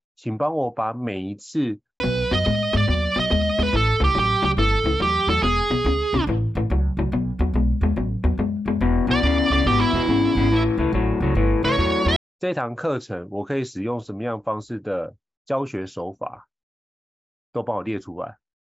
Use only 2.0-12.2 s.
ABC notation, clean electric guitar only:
X:1
M:4/4
L:1/8
Q:"Swing" 1/4=142
K:A
V:1 name="Clean electric guitar" clef=bass
[B,,F,] [B,,F,] [B,,G,] [B,,G,] [B,,F,] [B,,F,] [B,,G,] [B,,G,] | [A,,E,] [A,,E,] [A,,F,] [A,,F,] [A,,E,] [A,,E,] [A,,F,] [A,,F,] | [E,,B,,] [E,,B,,] [E,,C,] [E,,C,] [A,,E,] [A,,E,] [A,,F,] [A,,F,] | [B,,F,] [B,,F,] [B,,G,] [B,,G,] [B,,F,] [B,,F,] [B,,G,] [B,,G,] |
[E,,B,,] [E,,B,,] [E,,C,] [E,,C,] [E,,B,,] [E,,B,,] [E,,C,] [E,,C,] | [A,,E,] [A,,E,] [A,,F,] [A,,F,] [A,,E,] [A,,E,] [A,,F,] [A,,F,] |]